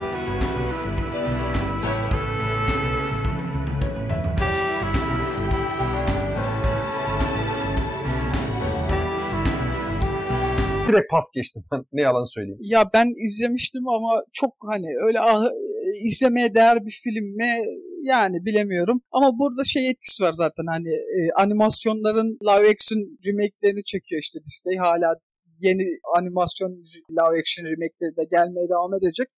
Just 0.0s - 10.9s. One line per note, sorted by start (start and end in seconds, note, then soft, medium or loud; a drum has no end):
0.00 1.82 D3 medium
0.00 1.79 E3 medium
0.00 1.80 G3 medium
0.00 1.82 G3 medium
0.00 4.34 B3 medium
0.00 1.79 E4 medium
0.00 4.34 E4 medium
0.00 0.16 G4 medium
0.00 4.35 B4 medium
0.00 1.80 D5 medium
0.12 0.25 B3 medium
0.12 0.25 D4 medium
0.12 0.73 F#4 medium
0.12 0.25 G4 medium
0.12 0.25 B4 medium
0.12 open hi-hat medium
0.26 0.39 G1 medium
0.26 0.40 B3 soft
0.26 0.40 D4 soft
0.26 0.40 G4 medium
0.26 0.39 C#5 medium
0.26 closed hi-hat soft
0.41 muted clean electric guitar stroke soft
0.41 kick loud
0.41 snare loud
0.41 clap medium
0.41 closed hi-hat medium
0.55 0.68 B1 medium
0.55 0.68 B3 medium
0.55 0.68 D4 medium
0.55 0.69 G4 medium
0.55 0.69 B4 medium
0.55 closed hi-hat soft
0.69 0.82 B3 medium
0.69 0.82 D4 medium
0.69 0.99 E4 medium
0.69 0.82 G4 medium
0.69 0.82 B4 medium
0.69 open hi-hat medium
0.83 0.96 G1 medium
0.83 muted clean electric guitar stroke soft
0.83 closed hi-hat medium
0.97 muted clean electric guitar stroke soft
0.97 kick medium
0.97 closed hi-hat medium
1.01 2.16 E4 loud
1.10 1.24 B3 medium
1.10 1.24 G4 medium
1.10 1.24 D5 loud
1.10 muted clean electric guitar stroke soft
1.10 closed hi-hat soft
1.24 1.51 B1 medium
1.24 1.39 B3 medium
1.24 1.39 D4 medium
1.24 1.38 G4 medium
1.24 1.38 B4 medium
1.24 open hi-hat medium
1.39 1.52 B3 medium
1.39 1.52 D4 medium
1.39 1.53 G4 medium
1.39 1.52 C#5 medium
1.39 1.52 D5 medium
1.39 closed hi-hat medium
1.53 1.79 G1 medium
1.53 muted clean electric guitar stroke soft
1.53 kick loud
1.53 snare loud
1.53 clap medium
1.53 closed hi-hat medium
1.68 muted clean electric guitar stroke soft
1.68 closed hi-hat soft
1.83 2.08 A1 loud
1.83 4.36 C#3 medium
1.83 2.08 G3 medium
1.83 4.06 A3 medium
1.83 4.36 A3 medium
1.83 2.08 E4 medium
1.83 4.06 G4 medium
1.83 4.07 B4 medium
1.83 2.08 C#5 loud
1.83 3.80 C#5 loud
1.83 open hi-hat medium
1.96 muted clean electric guitar stroke soft
1.96 closed hi-hat medium
2.10 2.36 A1 medium
2.10 2.27 A3 medium
2.10 2.25 C#4 medium
2.10 2.25 G4 medium
2.10 3.83 A4 loud
2.10 2.24 B4 medium
2.10 kick loud
2.10 closed hi-hat medium
2.25 muted clean electric guitar stroke medium
2.25 closed hi-hat soft
2.39 2.64 A1 medium
2.39 2.52 A3 medium
2.39 2.52 C#4 medium
2.39 2.52 G4 medium
2.39 2.52 B4 medium
2.39 open hi-hat medium
2.53 2.67 A3 medium
2.53 2.67 C#4 medium
2.53 2.67 G4 medium
2.53 2.66 C#5 medium
2.53 closed hi-hat soft
2.68 muted clean electric guitar stroke soft
2.68 kick loud
2.68 snare loud
2.68 clap loud
2.68 closed hi-hat medium
2.81 2.95 B1 medium
2.81 2.95 A3 medium
2.81 2.96 C#4 medium
2.81 2.96 G4 medium
2.81 2.96 B4 medium
2.81 closed hi-hat soft
2.96 3.09 A3 medium
2.96 3.09 C#4 medium
2.96 3.09 G4 medium
2.96 3.10 B4 medium
2.96 open hi-hat medium
3.11 3.23 A1 medium
3.11 muted clean electric guitar stroke soft
3.11 closed hi-hat medium
3.24 muted clean electric guitar stroke soft
3.24 kick loud
3.24 high tom medium
3.39 muted clean electric guitar stroke soft
3.39 high tom medium
3.54 3.78 C#2 medium
3.67 muted clean electric guitar stroke soft
3.67 mid tom medium
3.81 4.08 C#5 medium
3.81 muted clean electric guitar stroke soft
3.81 kick loud
3.81 mid tom medium
3.96 4.08 A1 medium
3.96 muted clean electric guitar stroke medium
4.09 4.22 E1 medium
4.09 4.36 E5 medium
4.09 floor tom loud
4.24 4.36 D#1 medium
4.24 muted clean electric guitar stroke soft
4.24 floor tom medium
4.36 4.50 E1 loud
4.36 6.34 D3 medium
4.36 6.31 E3 medium
4.36 4.53 G3 medium
4.36 6.34 G3 medium
4.36 10.88 B3 medium
4.36 4.51 D4 medium
4.36 4.51 E4 medium
4.36 6.32 E4 medium
4.36 5.21 E4 medium
4.36 10.82 E4 medium
4.36 6.34 G4 medium
4.36 6.32 G4 medium
4.36 4.51 B4 medium
4.36 4.46 C#5 medium
4.36 5.22 E5 loud
4.36 kick loud
4.36 crash medium
4.41 4.85 G4 loud
4.47 6.36 D5 medium
4.52 muted clean electric guitar stroke soft
4.66 4.79 G3 medium
4.66 4.79 D4 medium
4.66 4.79 E4 medium
4.66 4.79 B4 medium
4.66 open hi-hat medium
4.79 4.93 G1 medium
4.79 4.93 G3 soft
4.79 4.93 D4 medium
4.79 4.93 E4 medium
4.79 5.38 E4 loud
4.79 4.93 C#5 medium
4.79 closed hi-hat soft
4.94 muted clean electric guitar stroke soft
4.94 kick loud
4.94 snare loud
4.94 clap loud
4.94 closed hi-hat medium
5.08 5.21 B1 medium
5.08 5.21 G3 medium
5.08 5.21 D4 medium
5.08 5.22 E4 medium
5.08 5.22 B4 medium
5.22 5.35 G3 medium
5.22 5.35 D4 medium
5.22 5.35 E4 medium
5.22 6.34 G4 medium
5.22 5.35 B4 medium
5.22 6.34 G5 loud
5.22 open hi-hat medium
5.36 5.49 G1 medium
5.36 5.52 E4 medium
5.36 muted clean electric guitar stroke soft
5.36 closed hi-hat medium
5.50 5.96 E4 loud
5.50 muted clean electric guitar stroke soft
5.50 kick loud
5.50 snare soft
5.50 closed hi-hat medium
5.65 muted clean electric guitar stroke soft
5.79 6.03 B1 medium
5.79 5.94 G3 medium
5.79 5.94 D4 medium
5.79 5.93 E4 loud
5.79 5.94 B4 medium
5.79 open hi-hat medium
5.93 6.07 G3 medium
5.93 6.39 D4 loud
5.93 6.07 D4 medium
5.93 6.06 E4 medium
5.93 6.06 C#5 medium
5.93 closed hi-hat medium
6.08 6.32 G1 medium
6.08 muted clean electric guitar stroke soft
6.08 kick loud
6.08 snare loud
6.08 clap medium
6.08 closed hi-hat medium
6.22 muted clean electric guitar stroke soft
6.35 6.60 A1 loud
6.35 8.87 C#3 medium
6.35 10.88 G3 medium
6.35 8.57 A3 medium
6.35 8.87 A3 medium
6.35 8.06 C#4 medium
6.35 8.57 G4 medium
6.35 8.29 A4 medium
6.35 8.58 B4 medium
6.35 6.43 C5 medium
6.35 8.29 A5 loud
6.35 open hi-hat medium
6.44 8.60 C#5 medium
6.49 muted clean electric guitar stroke medium
6.49 closed hi-hat medium
6.64 6.76 A1 loud
6.64 6.80 A3 loud
6.64 6.78 C#4 medium
6.64 6.77 G4 medium
6.64 6.77 B4 loud
6.64 kick loud
6.64 closed hi-hat medium
6.78 muted clean electric guitar stroke medium
6.93 7.05 A3 medium
6.93 7.05 C#4 medium
6.93 7.05 G4 medium
6.93 7.05 B4 medium
6.93 open hi-hat medium
7.06 7.19 G1 medium
7.06 7.19 A3 medium
7.06 7.19 C#4 medium
7.06 7.19 G4 soft
7.06 7.18 C#5 medium
7.06 closed hi-hat medium
7.20 muted clean electric guitar stroke soft
7.20 kick loud
7.20 snare loud
7.20 clap loud
7.20 closed hi-hat medium
7.34 7.47 A1 medium
7.34 7.48 A3 medium
7.34 7.48 C#4 medium
7.34 7.48 G4 medium
7.34 7.49 B4 medium
7.49 7.61 A3 medium
7.49 7.61 C#4 medium
7.49 7.61 G4 medium
7.49 7.62 B4 medium
7.49 open hi-hat medium
7.63 7.75 G1 medium
7.63 muted clean electric guitar stroke soft
7.63 closed hi-hat medium
7.76 muted clean electric guitar stroke soft
7.76 kick loud
7.76 snare soft
7.76 closed hi-hat medium
7.91 muted clean electric guitar stroke soft
8.05 8.29 B1 medium
8.05 8.18 A3 medium
8.05 8.18 C#4 medium
8.05 8.18 G4 medium
8.05 8.18 B4 loud
8.05 open hi-hat medium
8.19 8.32 A3 medium
8.19 8.31 C#4 medium
8.19 8.31 G4 medium
8.19 8.31 C#5 medium
8.19 closed hi-hat medium
8.33 8.88 F#4 medium
8.33 8.88 F#5 medium
8.33 muted clean electric guitar stroke soft
8.33 kick loud
8.33 snare loud
8.33 clap medium
8.33 closed hi-hat medium
8.47 8.60 A1 medium
8.47 muted clean electric guitar stroke soft
8.60 8.74 E1 medium
8.60 8.89 A3 medium
8.60 8.88 G4 medium
8.60 8.89 B4 medium
8.60 8.90 C#5 medium
8.60 open hi-hat medium
8.75 8.88 D#1 medium
8.75 muted clean electric guitar stroke soft
8.75 closed hi-hat medium
8.88 9.01 E1 loud
8.88 10.84 D3 medium
8.88 10.82 E3 medium
8.88 10.84 E3 medium
8.88 9.05 G3 medium
8.88 9.03 D4 medium
8.88 10.82 E4 medium
8.88 9.03 E4 medium
8.88 10.00 E4 medium
8.88 10.82 G4 medium
8.88 9.34 G4 loud
8.88 9.02 B4 loud
8.88 10.83 D5 medium
8.88 10.00 E5 medium
8.88 kick loud
8.88 closed hi-hat medium
9.03 muted clean electric guitar stroke medium
9.17 9.30 G3 medium
9.17 9.30 D4 medium
9.17 9.30 E4 medium
9.17 9.30 B4 medium
9.17 open hi-hat medium
9.31 9.43 G1 medium
9.31 9.45 G3 soft
9.31 9.45 D4 soft
9.31 9.88 E4 medium
9.31 9.45 E4 medium
9.31 9.44 C#5 medium
9.31 closed hi-hat soft
9.46 muted clean electric guitar stroke medium
9.46 kick loud
9.46 snare loud
9.46 clap loud
9.46 closed hi-hat medium
9.59 9.72 B1 medium
9.59 9.72 G3 medium
9.59 9.73 D4 medium
9.59 9.74 E4 medium
9.59 9.74 B4 medium
9.74 9.86 G3 medium
9.74 9.86 D4 medium
9.74 9.86 E4 medium
9.74 9.86 B4 medium
9.74 open hi-hat medium
9.87 10.00 G1 medium
9.87 10.04 E4 medium
9.87 muted clean electric guitar stroke soft
9.87 closed hi-hat medium
10.00 10.84 G4 medium
10.00 10.88 G4 loud
10.00 10.85 G5 loud
10.00 muted clean electric guitar stroke soft
10.00 kick loud
10.00 closed hi-hat medium
10.16 muted clean electric guitar stroke soft
10.29 10.54 B1 medium
10.29 10.44 G3 medium
10.29 10.44 D4 loud
10.29 10.43 E4 medium
10.29 10.43 B4 loud
10.29 open hi-hat medium
10.44 10.57 G3 medium
10.44 10.57 D4 medium
10.44 10.56 E4 medium
10.44 10.56 C#5 medium
10.44 closed hi-hat medium
10.58 10.82 G1 medium
10.58 muted clean electric guitar stroke medium
10.58 kick loud
10.58 snare loud
10.58 clap medium
10.58 closed hi-hat medium
10.71 muted clean electric guitar stroke soft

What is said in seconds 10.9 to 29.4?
direkt pas geçtim. Ne yalan söyleyeyim. Ya ben izlemiştim ama çok hani öyle ah, izlemeye değer bir film mi yani bilemiyorum. Ama burada şey etkisi var zaten hani e, animasyonların live action remake'lerini çekiyor işte Disney hala yeni animasyon live action remake'leri de gelmeye devam edecek.